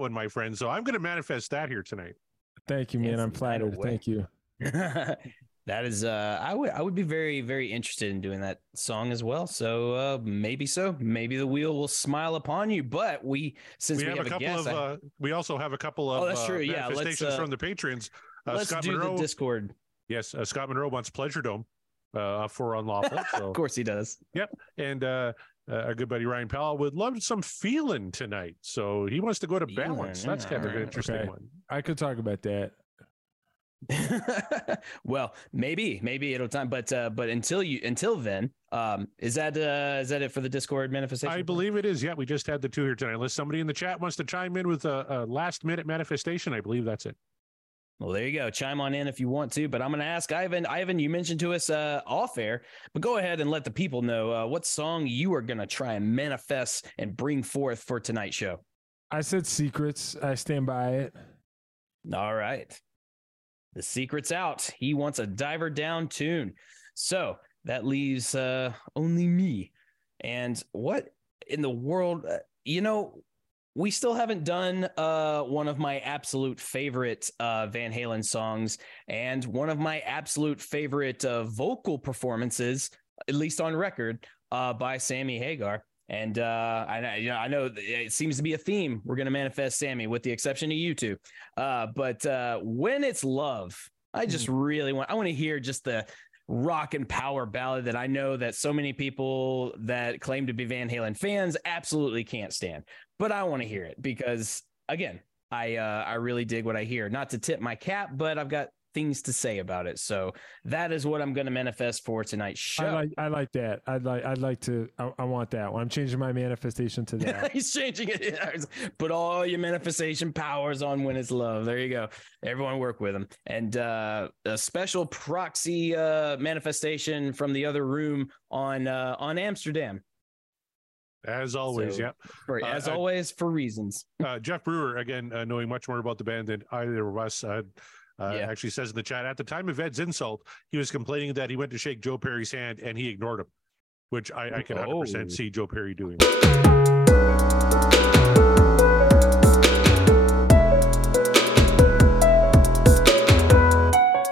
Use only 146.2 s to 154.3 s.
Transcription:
146.21 grand piano B4, snare, clap, closed hi-hat
146.32 closed hi-hat
146.42 808-style bass C#3, kick, snare, clap, closed hi-hat
146.54 closed hi-hat
146.64 808-style bass C#3, grand piano G#4, kick, closed hi-hat
146.86 closed hi-hat
147.07 808-style bass B1, accordion B3 C#4 D4, grand piano B4, kick, closed hi-hat
147.29 grand piano C#5
147.39 closed hi-hat
147.50 closed hi-hat
147.61 closed hi-hat
147.71 grand piano A4, closed hi-hat
147.82 closed hi-hat
147.92 grand piano B4, snare, clap, closed hi-hat
148.04 closed hi-hat
148.14 808-style bass B2, kick, snare, clap, closed hi-hat
148.25 closed hi-hat
148.36 808-style bass B1, grand piano A4, kick, closed hi-hat
148.57 808-style bass A1, kick, closed hi-hat
148.79 grand piano B4, closed hi-hat
149.00 grand piano C#5
149.10 808-style bass B1, kick, closed hi-hat
149.22 closed hi-hat
149.32 closed hi-hat
149.43 808-style bass B1, grand piano A4, kick, open hi-hat
149.54 closed hi-hat
149.64 grand piano B4, snare, clap, closed hi-hat
149.75 closed hi-hat
149.85 808-style bass F#2, kick, snare, clap, closed hi-hat
149.96 closed hi-hat
150.07 808-style bass B1, grand piano A4, kick, closed hi-hat
150.29 closed hi-hat
150.50 808-style bass E1, accordion B2 G#3 E4, grand piano E5, kick, closed hi-hat
150.71 grand piano C#5
150.82 closed hi-hat
150.93 closed hi-hat
151.04 closed hi-hat
151.14 grand piano B4, closed hi-hat
151.25 closed hi-hat
151.35 grand piano C#5, snare, clap, closed hi-hat
151.47 closed hi-hat
151.57 808-style bass E1, kick, snare, clap, closed hi-hat
151.68 closed hi-hat
151.79 808-style bass D1, grand piano B4, kick, closed hi-hat
152.00 808-style bass E1, kick, closed hi-hat
152.21 grand piano E5, closed hi-hat
152.43 grand piano C#5
152.53 808-style bass E1, kick, closed hi-hat
152.65 closed hi-hat
152.75 closed hi-hat
152.86 808-style bass E1, grand piano B4, kick, open hi-hat
152.96 closed hi-hat
153.07 grand piano C#5, snare, clap, closed hi-hat
153.18 closed hi-hat
153.28 808-style bass E2, kick, snare, clap, closed hi-hat
153.39 closed hi-hat
153.50 808-style bass E2, grand piano B4, kick, closed hi-hat
153.71 closed hi-hat
153.93 grand piano F#5, closed hi-hat
154.14 grand piano C#5
154.25 closed hi-hat

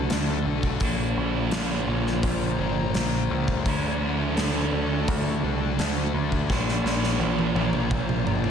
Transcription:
Already playing: overdriven electric guitar D3 F#3 A3 D4, distorted electric guitar A3 D4, ambient pad F#4 A4 D5 A5
0.10 picked electric bass D2, distorted electric guitar D3 A3 D4, snare, open hi-hat
0.45 picked electric bass B1, distorted electric guitar A3 D4
0.63 kick
0.80 picked electric bass A#1, distorted electric guitar A#2 F3 A#3, overdriven electric guitar D3 D4, ambient pad F4 C5 A#5, kick, open hi-hat
1.17 picked electric bass A#1
1.51 picked electric bass A#1, snare, open hi-hat
1.87 picked electric bass A#1, distorted electric guitar F3 A#3
2.07 snare
2.23 picked electric bass A#1, kick, open hi-hat
2.59 picked electric bass G1, distorted electric guitar F3 A#3
2.94 picked electric bass A#1, distorted electric guitar A#2 F3 A#3, snare, open hi-hat
3.30 picked electric bass C#2, distorted electric guitar F3 A#3
3.48 kick
3.66 picked electric bass D2, distorted electric guitar D3 A3 D4, overdriven electric guitar F#3, ambient pad F#4 A4 D5 A5, kick, open hi-hat
4.01 picked electric bass D2
4.36 picked electric bass D2, snare, open hi-hat
4.72 picked electric bass D2, distorted electric guitar A3 D4
5.08 picked electric bass D2, kick, open hi-hat
5.43 picked electric bass C2, distorted electric guitar A3 D4
5.78 picked electric bass D2, distorted electric guitar D3 A3 D4, snare, open hi-hat
6.14 picked electric bass D2, distorted electric guitar A3 D4
6.32 kick
6.49 picked electric bass A#1, distorted electric guitar A#2 F3 A#3, overdriven electric guitar D4, ambient pad F4 C5 A#5, kick, snare
6.69 snare
6.83 picked electric bass A#1, snare
7.04 snare
7.19 picked electric bass A#1, high tom
7.39 high tom
7.55 picked electric bass A#1, distorted electric guitar F3 A#3, high tom
7.73 mid tom
7.91 picked electric bass A#1, kick, mid tom
8.09 mid tom
8.25 picked electric bass G1, distorted electric guitar F3 A#3, mid tom
8.44 mid tom

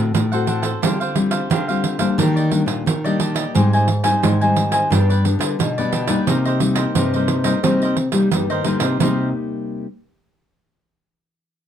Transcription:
Already playing: nylon-string guitar A2 D3 C4 F#4 A4
0.14 nylon-string guitar A2, pandeiro
0.32 nylon-string guitar C4 F#4 A4, cavaquinho A4 C5 F#5, pandeiro
0.47 cavaquinho D4 A4 C5 F#5, pandeiro
0.62 cavaquinho A4 C5 F#5, pandeiro
0.82 nylon-string guitar D3 G3 C4 F4, cavaquinho D4 G4 C5 F5, pandeiro
1.00 cavaquinho G4 C5 F5, pandeiro
1.15 nylon-string guitar G3 C4 F4, muted cavaquinho stroke, pandeiro
1.31 cavaquinho G4 C5 F5, pandeiro
1.50 nylon-string guitar D3, cavaquinho D4 G4 C5 F5, pandeiro
1.68 nylon-string guitar G3 C4 F4, cavaquinho G4 C5 F5, pandeiro
1.84 pandeiro
1.99 nylon-string guitar G3 A#3 D4, cavaquinho G4 C5 F5, pandeiro
2.18 nylon-string guitar D#3, cavaquinho D4 G4 D5 D#5, pandeiro
2.36 cavaquinho G4 D5 D#5, pandeiro
2.51 nylon-string guitar G3 A#3 D4, muted cavaquinho stroke, pandeiro
2.66 nylon-string guitar A#2, pandeiro
2.86 nylon-string guitar A#2 D#3, pandeiro
3.04 nylon-string guitar G3 A#3 D4, cavaquinho G4 D5 D#5, pandeiro
3.19 cavaquinho D4 G4 D5 D#5, pandeiro
3.35 cavaquinho G4 D5 D#5, pandeiro
3.55 nylon-string guitar G#2 G3 C4 D#4, cavaquinho G4 C5 D#5 G#5, pandeiro
3.73 cavaquinho C5 D#5 G#5, pandeiro
3.88 muted cavaquinho stroke, pandeiro
4.04 nylon-string guitar G3 C4 D#4, cavaquinho C5 D#5 G#5, pandeiro
4.23 nylon-string guitar G#2 D#3, cavaquinho G4 C5 D#5 G#5, pandeiro
4.41 nylon-string guitar G3 C4 D#4, cavaquinho C5 D#5 G#5, pandeiro
4.56 pandeiro
4.72 cavaquinho C5 D#5 G#5, pandeiro
4.90 nylon-string guitar G2 G3 B3 D4, cavaquinho D4 G4 B4 D5, pandeiro
5.09 cavaquinho G4 B4 D5, pandeiro
5.24 nylon-string guitar G3 B3 D4, muted cavaquinho stroke, pandeiro
5.39 nylon-string guitar D3, pandeiro
5.59 nylon-string guitar B2 D3, pandeiro
5.78 nylon-string guitar G3 B3 D4, cavaquinho G4 B4 D5, pandeiro
5.92 cavaquinho D4 G4 B4 D5, pandeiro
6.07 nylon-string guitar G3 A#3 D#4, cavaquinho G4 B4 D5, pandeiro
6.27 nylon-string guitar C3, cavaquinho D#4 A#4 C5 D#5, pandeiro
6.45 cavaquinho A#4 C5 D#5, pandeiro
6.60 nylon-string guitar G3 A#3 D#4, muted cavaquinho stroke, pandeiro
6.75 cavaquinho A#4 C5 D#5, pandeiro
6.95 nylon-string guitar G2 C3, cavaquinho D#4 A#4 C5 D#5, pandeiro
7.14 nylon-string guitar G3 A#3 D#4, cavaquinho A#4 C5 D#5, pandeiro
7.28 pandeiro
7.44 nylon-string guitar G3 A#3 D#4, cavaquinho A#4 C5 D#5, pandeiro
7.63 nylon-string guitar C3 G3 A#3 C4 D#4, cavaquinho D#4 A#4 C5 D#5, pandeiro
7.82 cavaquinho A#4 C5 D#5, pandeiro
7.97 muted cavaquinho stroke, pandeiro
8.12 nylon-string guitar G3 A#3 D#4, pandeiro
8.31 nylon-string guitar G2 G3, pandeiro
8.50 nylon-string guitar D#3, cavaquinho A#4 C5 D#5, pandeiro
8.64 nylon-string guitar D3 G3 A#3 D#4, cavaquinho D#4 A#4 C5 D#5, pandeiro
8.80 nylon-string guitar C3, cavaquinho A#4 C5 D#5, pandeiro
9.00 nylon-string guitar C3 G3 A#3 D#4, cavaquinho D#4 A#4 C5 D#5, pandeiro

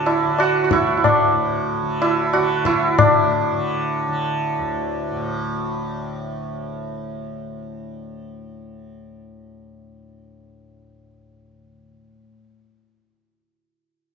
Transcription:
Already playing: tanpura D2 A2 D3, santur D4 F#4
0.06 santur E4, tabla na
0.24 tanpura D3
0.39 santur F#4, tabla na
0.64 santur F#4
0.71 santur E4, tabla ke
0.77 tanpura D2
0.97 santur E4
1.04 santur D4, tabla na, tabla ge
1.31 tanpura A2
1.82 tanpura D3
2.02 santur E4, tabla na
2.33 tanpura D3, santur F#4, tabla na
2.65 santur E4, tabla ke
2.98 santur D4, tabla na, tabla ge
3.53 tanpura D3
4.08 tanpura D3
4.59 tanpura D2
5.11 tanpura A2

